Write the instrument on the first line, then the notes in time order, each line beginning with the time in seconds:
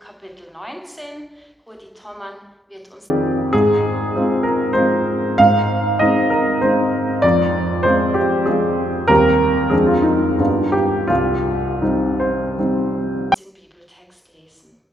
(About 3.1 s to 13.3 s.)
grand piano
Already playing: F2 D#3 C4 F4 G4 G#4 C5 D5
3.53 G#2 G#4
4.15 G#3 C4 F4
4.43 A#4
4.73 G#3 C4 F4 C5
5.38 G#2 F5
5.99 G#3 C4 D#4 D#5
6.30 A#4
6.61 G#3 C4 D#4 C5
7.22 F2 D5
7.83 G#3 C4 F4 C5
8.14 G4
8.46 G#3 C4 F4 G#4
9.08 D#2 G3 C4 G4 A#4
9.70 F2 G#3 C4 D4 G#4
9.86 F4
10.02 D#4
10.38 G2 G3 B3 D4 F4
10.72 G4
11.07 C2 F4
11.82 G3 C4 D#4
12.20 C5
12.59 G3 C4 D#4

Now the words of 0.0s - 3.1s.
Kapitel 19. Rudi Thommann wird uns